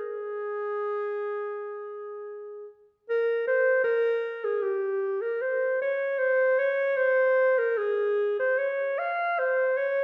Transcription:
0.00 2.67 G#4 medium
3.09 3.46 A#4 loud
3.47 3.84 C5 medium
3.84 4.46 A#4 loud
4.45 4.64 G#4 medium
4.62 5.23 G4 medium
5.21 5.43 A#4 medium
5.42 5.81 C5 medium
5.82 6.20 C#5 medium
6.19 6.60 C5 loud
6.59 6.98 C#5 medium
6.97 7.60 C5 loud
7.58 7.79 A#4 medium
7.78 8.37 G#4 medium
8.39 8.60 C5 medium
8.58 9.00 C#5 medium
8.99 9.41 F5 medium
9.39 9.79 C5 medium
9.77 10.04 C#5 medium

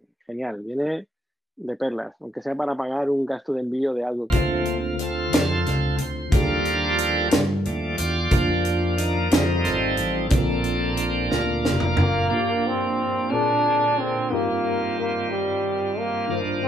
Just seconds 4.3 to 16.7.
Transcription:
4.30 5.29 D2 medium
4.30 5.29 D3 medium
4.30 4.77 F3 soft
4.30 4.77 A3 soft
4.30 4.96 A#3 soft
4.30 6.28 C4 soft
4.30 6.28 D4 soft
4.30 5.00 F4 medium
4.30 6.29 F4 soft
4.30 kick medium
4.30 closed hi-hat medium
4.34 4.78 C4 medium
4.34 6.30 A4 soft
4.34 6.30 C5 medium
4.65 closed hi-hat soft
4.99 5.96 C4 medium
4.99 5.96 F4 medium
4.99 5.64 A4 medium
4.99 closed hi-hat medium
5.33 5.63 F2 medium
5.33 snare loud
5.33 closed hi-hat medium
5.65 5.97 C#2 medium
5.65 6.00 A4 medium
5.65 snare soft
5.65 closed hi-hat soft
5.98 6.30 D2 medium
5.98 6.35 C5 medium
5.98 closed hi-hat medium
6.30 7.28 D#2 medium
6.30 7.28 D#3 soft
6.30 7.28 F3 soft
6.30 7.28 G3 soft
6.30 8.27 D4 medium
6.30 8.28 D#4 soft
6.30 8.28 F4 soft
6.30 7.28 F4 medium
6.30 7.29 G4 medium
6.30 8.29 G4 soft
6.30 7.28 A4 soft
6.30 7.29 A#4 medium
6.30 7.29 D5 medium
6.30 kick loud
6.30 closed hi-hat medium
6.35 6.40 G#4 soft
6.42 8.33 A4 medium
6.65 closed hi-hat soft
6.98 closed hi-hat medium
7.31 7.64 G2 medium
7.31 snare loud
7.31 closed hi-hat medium
7.65 7.97 D#2 medium
7.65 7.96 F3 soft
7.65 7.96 G3 soft
7.65 7.96 A3 soft
7.65 7.96 D5 soft
7.65 closed hi-hat soft
7.97 8.30 E2 medium
7.97 8.94 F4 medium
7.97 8.95 G4 medium
7.97 8.61 D5 loud
7.97 closed hi-hat medium
8.31 9.28 F2 loud
8.31 9.28 F3 medium
8.31 9.31 A#3 medium
8.31 9.28 A#3 soft
8.31 9.32 D4 medium
8.31 9.28 D4 medium
8.31 9.31 F4 medium
8.31 9.32 A#4 medium
8.31 9.33 D5 medium
8.31 kick medium
8.31 closed hi-hat medium
8.65 closed hi-hat soft
8.97 9.94 D#3 medium
8.97 9.68 A#4 loud
8.97 closed hi-hat medium
9.30 9.63 F2 medium
9.30 10.27 F3 soft
9.30 10.27 G3 soft
9.30 10.29 C4 medium
9.30 9.63 D#4 medium
9.30 10.32 D#4 soft
9.30 10.31 F4 medium
9.30 10.33 A4 soft
9.30 snare loud
9.30 closed hi-hat medium
9.34 10.33 C5 medium
9.64 9.96 G#1 medium
9.64 10.27 C4 medium
9.64 10.27 D#4 medium
9.64 10.31 A4 medium
9.64 snare soft
9.64 closed hi-hat soft
9.97 10.29 A1 medium
9.97 closed hi-hat medium
10.30 11.27 A#1 medium
10.30 11.28 A#2 medium
10.30 12.27 A#3 medium
10.30 12.26 C4 medium
10.30 11.28 C4 medium
10.30 12.27 D4 medium
10.30 11.30 D4 medium
10.30 12.28 F4 medium
10.30 10.95 A4 medium
10.30 kick loud
10.30 closed hi-hat medium
10.34 12.28 A4 soft
10.34 12.29 A#4 medium
10.64 closed hi-hat soft
10.97 closed hi-hat medium
11.31 11.67 D2 medium
11.31 12.27 D4 medium
11.31 12.27 F4 medium
11.31 12.02 A#4 medium
11.31 snare medium
11.65 11.96 F1 medium
11.65 snare medium
11.80 mid tom medium
11.97 12.29 F#1 medium
11.97 floor tom medium
12.01 12.69 A#3 medium
12.30 13.28 G2 soft
12.30 13.30 F3 medium
12.30 13.28 A#3 medium
12.30 13.31 A#3 medium
12.30 13.31 D4 medium
12.30 13.31 D4 soft
12.30 13.31 F4 soft
12.30 13.30 G4 medium
12.30 13.32 G4 soft
12.34 13.32 A#4 medium
12.67 13.34 C4 medium
13.30 14.27 A#2 soft
13.30 14.30 D3 medium
13.30 14.30 A#3 soft
13.30 14.29 C4 soft
13.30 14.29 C4 medium
13.30 13.38 C#4 soft
13.30 14.01 D4 medium
13.30 14.31 F4 soft
13.30 14.30 G#4 medium
13.30 14.32 G#4 soft
13.30 14.32 A#4 medium
13.38 14.34 D4 soft
14.00 14.34 C4 medium
14.30 16.26 G2 medium
14.30 15.27 G2 medium
14.30 16.25 D#3 medium
14.30 16.26 G3 medium
14.30 14.98 A#3 medium
14.30 16.25 C4 medium
14.30 16.25 D#4 medium
14.30 14.37 D#4 medium
14.30 16.26 F4 soft
14.30 16.27 G4 soft
14.35 16.29 F4 medium
14.35 16.27 A#4 medium
15.00 15.29 A#3 medium
15.31 16.01 G3 medium
15.99 16.37 A#3 medium
16.27 16.68 G2 medium
16.27 16.68 D#3 medium
16.27 16.68 A#3 medium
16.27 16.68 D4 medium
16.27 16.68 F4 soft
16.27 16.68 F4 medium
16.27 16.68 A#4 soft
16.33 16.68 C5 medium
16.63 16.68 C4 medium

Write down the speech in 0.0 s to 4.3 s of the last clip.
genial, viene de perlas, aunque sea para pagar un gasto de envío de algo